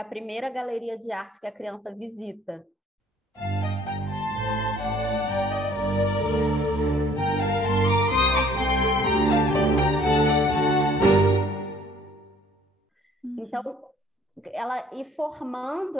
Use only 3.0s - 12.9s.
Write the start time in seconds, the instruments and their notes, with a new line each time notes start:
3.38 double bass section G1, cello section G2, violin section F5 A5
3.63 violin section D#5 G5
3.85 double bass section G1, cello section G2, violin section G5 A#5
4.10 violin section A5 C6
4.33 double bass section A1, cello section A2, viola section C5
4.80 double bass section A1, cello section A2, viola section D5, violin section F#5 A5
5.28 double bass section G1, cello section G2, violin section G5 A#5
5.52 violin section D#5 G5
5.76 double bass section G1, cello section G2, violin section A#4 D5
6.23 double bass section D2, cello section D3, viola section A4
6.70 double bass section D2, cello section D3
7.17 double bass section G1, cello section G2, viola section A#4, violin section G5 A#5
7.41 violin section F5 A5
7.63 double bass section G1, cello section G2, violin section A5 C6
7.88 violin section A#5 D6
8.10 double bass section C2, cello section C3, viola section C5, violin section C6 D#6
8.35 violin section A#5 D6
8.58 double bass section C2, cello section C3, viola section A4, violin section G5 C6
9.05 double bass section D2, cello section D3, viola section G4, violin section G5 A#5
9.30 violin section F5 A5
9.54 double bass section D2, cello section D3, violin section D5 G5
9.78 violin section G5 A#5
10.01 double bass section D2, cello section D3, viola section A4, violin section F#5 A5
10.27 violin section D5 F#5
10.51 double bass section D2, cello section D3, viola section F#4, violin section F#5 A5
11.01 double bass section G1, cello section G2, viola section G3 D4, violin section A#4 A#5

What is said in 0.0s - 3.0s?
a primeira galeria de arte que a criança visita.